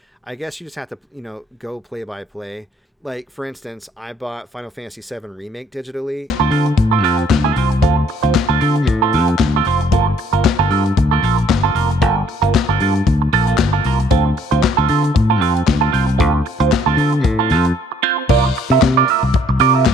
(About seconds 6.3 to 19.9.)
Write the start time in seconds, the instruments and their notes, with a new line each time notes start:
6.40 fingered electric bass D2, clean electric guitar C4 F4 A4
6.51 fingered electric bass D3, clean electric guitar C4 F4 A4, open hi-hat
6.66 muted clean electric guitar stroke, closed hi-hat
6.77 fingered electric bass A2, muted clean electric guitar stroke, kick, closed hi-hat
6.91 clean electric guitar C4 F4 A4
7.03 fingered electric bass F2, clean electric guitar C4 F4 A4, open hi-hat
7.18 muted clean electric guitar stroke, closed hi-hat
7.29 fingered electric bass D2, muted clean electric guitar stroke, kick, snare, clap, closed hi-hat
7.44 clean electric guitar C4 F4 A4
7.56 fingered electric bass C2, clean electric guitar C4 F4 C5, open hi-hat
7.70 muted clean electric guitar stroke, closed hi-hat
7.82 fingered electric bass D2, clean electric guitar C4 F4 A4, kick, closed hi-hat
7.97 muted clean electric guitar stroke
8.08 muted clean electric guitar stroke, open hi-hat
8.23 fingered electric bass D2, clean electric guitar C4 F4 C5, closed hi-hat
8.35 kick, snare, clap, closed hi-hat
8.49 fingered electric bass D2, clean electric guitar C4 F4 A4
8.60 fingered electric bass D3, clean electric guitar C4 F4 A4, open hi-hat
8.76 muted clean electric guitar stroke, closed hi-hat
8.87 fingered electric bass A2, muted clean electric guitar stroke, kick, closed hi-hat
9.02 clean electric guitar C4 F4 A4
9.13 fingered electric bass F2, clean electric guitar C4 F4 A4, open hi-hat
9.28 muted clean electric guitar stroke, closed hi-hat
9.39 fingered electric bass D2, muted clean electric guitar stroke, kick, snare, clap, closed hi-hat
9.56 clean electric guitar C4 F4 A4
9.65 fingered electric bass F1, clean electric guitar C4 F4 C5, open hi-hat
9.81 muted clean electric guitar stroke, closed hi-hat
9.92 fingered electric bass G1, clean electric guitar A#3 F4 A4, kick, closed hi-hat
10.07 muted clean electric guitar stroke
10.18 muted clean electric guitar stroke, open hi-hat
10.33 fingered electric bass G1, clean electric guitar A#3 F4 A#4, closed hi-hat
10.44 muted clean electric guitar stroke, kick, snare, clap, closed hi-hat
10.59 fingered electric bass G1, clean electric guitar A#3 F4 A4
10.70 fingered electric bass G2, clean electric guitar A#3 F4 A4, open hi-hat
10.85 muted clean electric guitar stroke, closed hi-hat
10.97 fingered electric bass D2, muted clean electric guitar stroke, kick, closed hi-hat
11.11 clean electric guitar A#3 F4 A4
11.23 fingered electric bass A#1, clean electric guitar A#3 F4 A4, open hi-hat
11.38 muted clean electric guitar stroke, closed hi-hat
11.49 fingered electric bass G1, muted clean electric guitar stroke, kick, snare, clap, closed hi-hat
11.63 clean electric guitar A#3 F4 A4
11.75 fingered electric bass F1, clean electric guitar A#3 F4 A#4, open hi-hat
11.90 muted clean electric guitar stroke, closed hi-hat
12.02 fingered electric bass G1, clean electric guitar A#3 F4 A4, kick, closed hi-hat
12.17 muted clean electric guitar stroke
12.28 muted clean electric guitar stroke, open hi-hat
12.42 fingered electric bass G1, clean electric guitar A#3 F4 A#4, closed hi-hat
12.55 kick, snare, clap, closed hi-hat
12.69 fingered electric bass G1, clean electric guitar A#3 F4 A4
12.80 fingered electric bass G2, clean electric guitar A#3 F4 A4, open hi-hat
12.95 muted clean electric guitar stroke, closed hi-hat
13.07 fingered electric bass D2, muted clean electric guitar stroke, kick, closed hi-hat
13.22 muted clean electric guitar stroke
13.33 fingered electric bass A#1, clean electric guitar A#3 F4 A4, open hi-hat
13.47 clean electric guitar A#3 F4 A4, closed hi-hat
13.58 fingered electric bass G1, muted clean electric guitar stroke, kick, snare, clap, closed hi-hat
13.73 clean electric guitar A#3 F4 A4
13.84 fingered electric bass C2, clean electric guitar A#3 F4 A#4, open hi-hat
14.00 muted clean electric guitar stroke, closed hi-hat
14.11 fingered electric bass D2, clean electric guitar C4 F4 A4, kick, closed hi-hat
14.26 muted clean electric guitar stroke
14.37 muted clean electric guitar stroke, open hi-hat
14.51 fingered electric bass D2, clean electric guitar C4 F4 C5, closed hi-hat
14.62 muted clean electric guitar stroke, kick, snare, clap, closed hi-hat
14.77 fingered electric bass D2, clean electric guitar C4 F4 A4
14.88 fingered electric bass D3, clean electric guitar C4 F4 A4, open hi-hat
15.04 muted clean electric guitar stroke, closed hi-hat
15.15 fingered electric bass A2, muted clean electric guitar stroke, kick, closed hi-hat
15.30 clean electric guitar C4 F4 A4
15.41 fingered electric bass F2, clean electric guitar C4 F4 A4, open hi-hat
15.55 muted clean electric guitar stroke, closed hi-hat
15.67 fingered electric bass D2, muted clean electric guitar stroke, kick, snare, clap, closed hi-hat
15.81 clean electric guitar C4 F4 A4
15.92 fingered electric bass C2, clean electric guitar C4 F4 C5, open hi-hat
16.06 muted clean electric guitar stroke, closed hi-hat
16.18 fingered electric bass D2, clean electric guitar C4 F4 A4, kick, closed hi-hat
16.34 muted clean electric guitar stroke
16.46 muted clean electric guitar stroke, open hi-hat
16.60 fingered electric bass D2, clean electric guitar C4 F4 C5, closed hi-hat
16.72 muted clean electric guitar stroke, kick, snare, clap, closed hi-hat
16.86 fingered electric bass D2, clean electric guitar C4 F4 A4
16.97 fingered electric bass D3, clean electric guitar C4 F4 A4, open hi-hat
17.12 muted clean electric guitar stroke, closed hi-hat
17.24 fingered electric bass A2, muted clean electric guitar stroke, kick, closed hi-hat
17.39 clean electric guitar C4 F4 A4
17.50 fingered electric bass F2, clean electric guitar C4 F4 A4, open hi-hat
17.65 muted clean electric guitar stroke, closed hi-hat
17.92 muted clean electric guitar stroke
18.03 clean electric guitar C4 F4 C5
18.18 muted clean electric guitar stroke
18.29 fingered electric bass C2, clean electric guitar F4 A#4 D5, kick, crash
18.45 muted clean electric guitar stroke
18.55 muted clean electric guitar stroke, open hi-hat
18.70 fingered electric bass C3, clean electric guitar F4 A#4 E5
18.82 fingered electric bass C3, kick, snare, clap, closed hi-hat
18.97 clean electric guitar F4 A#4 D5
19.08 clean electric guitar F4 A#4 E5, open hi-hat
19.23 fingered electric bass C2, muted clean electric guitar stroke
19.34 muted clean electric guitar stroke, kick, closed hi-hat
19.49 fingered electric bass C2, muted clean electric guitar stroke
19.60 fingered electric bass C3, clean electric guitar F4 A#4 D5, open hi-hat
19.75 clean electric guitar F4 A#4 E5
19.86 fingered electric bass G2, muted clean electric guitar stroke, kick, snare, clap, closed hi-hat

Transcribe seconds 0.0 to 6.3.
I guess you just have to, you know, go play by play. Like for instance, I bought Final Fantasy VII Remake digitally.